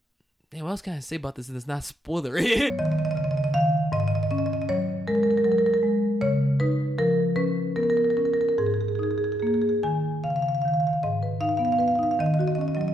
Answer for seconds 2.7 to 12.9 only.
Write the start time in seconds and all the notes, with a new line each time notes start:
Already playing: G#2 F#3
2.79 D#3 D#5
2.85 D#5
2.92 D#5
2.99 D#5
3.05 D#5
3.11 D#5
3.15 C#3 D#5
3.24 D#5
3.31 D#5
3.37 D#5
3.44 D#5
3.54 D#3 F5
3.92 G#2 D#5
4.00 D#5
4.08 D#5
4.15 D#5
4.23 D#5
4.31 C#4 D#5
4.38 D#5
4.46 D#5
4.53 D#5
4.62 D#5
4.69 F#3 C#5
5.08 G#3 A#4
5.15 A#4
5.23 A#4
5.31 A#4
5.37 A#4
5.44 F#3 A#4
5.52 A#4
5.58 A#4
5.66 A#4
5.74 A#4
5.83 G#3
6.21 C#3 C#5
6.60 D#4 B4
6.98 F3 A#4
7.36 C#4 B4
7.76 B3 A#4
7.83 A#4
7.90 A#4
7.97 A#4
8.04 A#4
8.10 A#4
8.17 C#4 A#4
8.25 A#4
8.33 A#4
8.41 A#4
8.49 A#4
8.58 G#2 G#4
8.67 G#4
8.74 G#4
8.81 G#4
8.88 G#4
8.95 D#4 G#4
9.03 G#4
9.11 G#4
9.18 G#4
9.24 G#4
9.32 G#4
9.40 A#3 G#4
9.47 G#4
9.54 G#4
9.62 G#4
9.69 G#4
9.83 D#3 G#5
10.24 C#3 F5
10.30 F5
10.36 F5
10.42 F5
10.48 F5
10.55 F5
10.62 D#3 F5
10.68 F5
10.74 F5
10.80 F5
10.87 F5
10.93 F5
11.03 G#2 D#5
11.23 B4
11.40 D#4 F5
11.49 F5
11.57 B3 F5
11.65 F5
11.72 F5
11.79 B4 F5
11.88 F5
11.95 D#4 F5
12.03 F5
12.11 F5
12.19 D#3 D#5
12.26 D#5
12.34 D#5
12.39 F#4 D#5
12.48 D#5
12.55 C#4 D#5
12.61 D#5
12.68 D#5
12.75 F#3 D#5
12.81 D#5
12.88 D#5